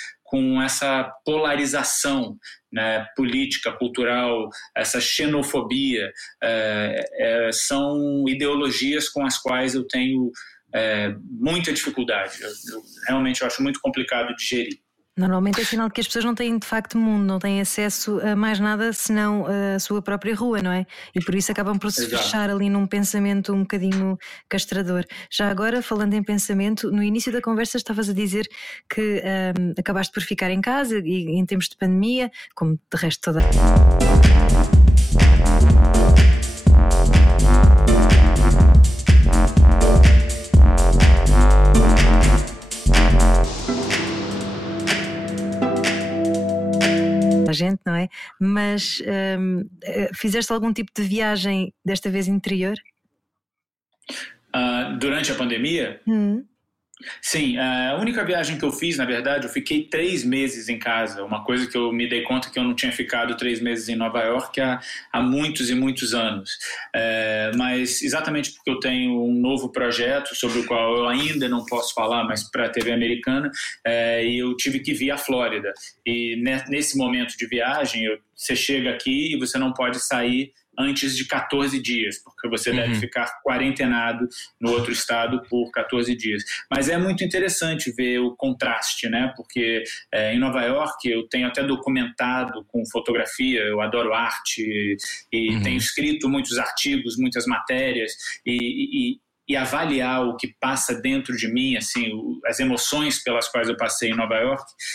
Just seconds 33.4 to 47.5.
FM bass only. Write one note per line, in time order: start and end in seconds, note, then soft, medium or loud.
33.40 33.51 E1 loud
33.52 33.99 F1 loud
34.01 34.23 E1 medium
34.25 34.47 E1 loud
34.49 34.61 F1 loud
35.12 35.34 E1 medium
35.36 35.58 E1 loud
35.60 35.68 D2 medium
35.70 36.17 F1 loud
36.67 37.03 F1 loud
37.06 37.38 F1 medium
37.39 37.86 G1 loud
37.88 38.10 F1 medium
38.12 38.34 F1 loud
38.36 38.48 G1 loud
38.51 38.73 F1 loud
39.23 39.45 F1 loud
39.57 40.04 F1 loud
40.54 40.90 F1 loud
40.92 41.25 F1 medium
41.26 41.73 G1 loud
41.75 41.97 F1 loud
41.99 42.22 F1 loud
42.23 42.35 G1 medium
42.86 43.08 F1 medium
43.10 43.43 F1 loud